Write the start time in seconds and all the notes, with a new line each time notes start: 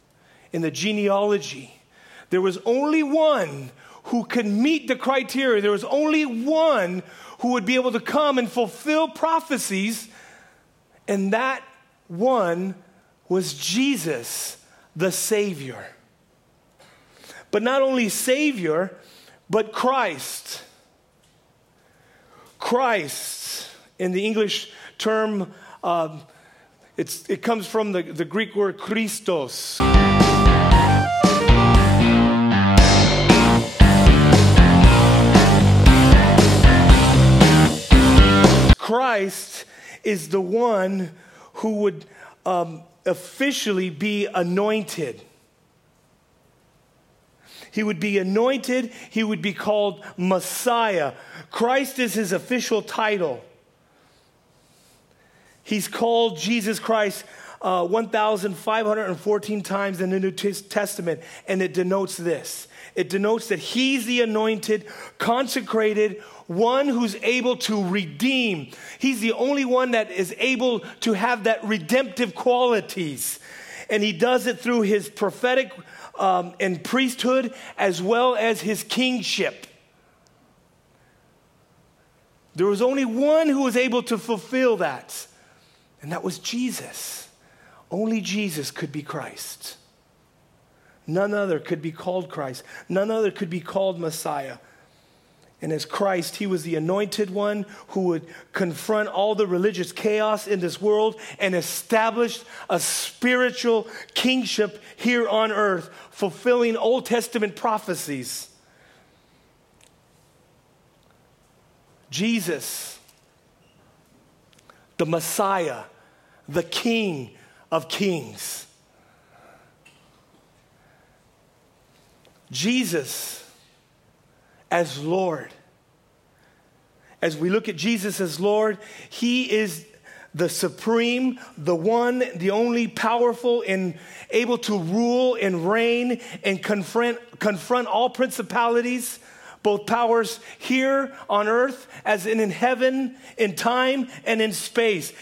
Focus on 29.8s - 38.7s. Already playing: C2 C3 G4
29.94 G1 G2, kick
30.20 snare, open hi-hat
30.46 F1 F2, kick
30.71 G1 G2 A#5, kick, open hi-hat
30.88 G5
31.07 F5
31.23 D5, snare, open hi-hat
31.40 A#4
31.49 A#1 A#2, kick
31.57 G4
31.74 G1 G2, kick, open hi-hat
32.00 A#1 A#2
32.52 G2
32.77 G1 G2, kick, crash
33.04 G1 G2
33.29 A#1 A#2, snare, open hi-hat
33.56 muted overdriven electric guitar stroke, muted picked electric bass stroke
33.81 G1 G2, kick, open hi-hat
34.07 D2 D3, kick
34.32 G1 G2, snare, open hi-hat
34.57 F1 F2, kick
34.82 A#1 A#2, kick, open hi-hat
35.34 G1 G2, snare, open hi-hat
35.60 G1 G2
35.86 C2 C3, kick, open hi-hat
36.12 G1 G2, kick
36.38 G1 G2, snare, open hi-hat
36.63 F1 F2, kick
36.89 C2 C3, kick, open hi-hat
37.14 C2 C3
37.40 D#2 D#3, snare, open hi-hat
37.66 muted overdriven electric guitar stroke, muted picked electric bass stroke
37.92 C2 C3, kick, open hi-hat
38.18 G2 G3, kick
38.44 C2 C3, snare, open hi-hat
38.69 A#1 A#2, kick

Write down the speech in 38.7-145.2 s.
Christ is the one who would um, officially be anointed. He would be anointed, he would be called Messiah. Christ is his official title. He's called Jesus Christ uh, 1,514 times in the New Testament, and it denotes this it denotes that he's the anointed, consecrated, one who's able to redeem. He's the only one that is able to have that redemptive qualities. And he does it through his prophetic um, and priesthood as well as his kingship. There was only one who was able to fulfill that, and that was Jesus. Only Jesus could be Christ. None other could be called Christ. None other could be called Messiah. And as Christ, he was the anointed one who would confront all the religious chaos in this world and establish a spiritual kingship here on earth, fulfilling Old Testament prophecies. Jesus, the Messiah, the King of Kings. Jesus as Lord. As we look at Jesus as Lord, He is the supreme, the one, the only powerful and able to rule and reign and confront, confront all principalities, both powers here on earth as in, in heaven, in time, and in space.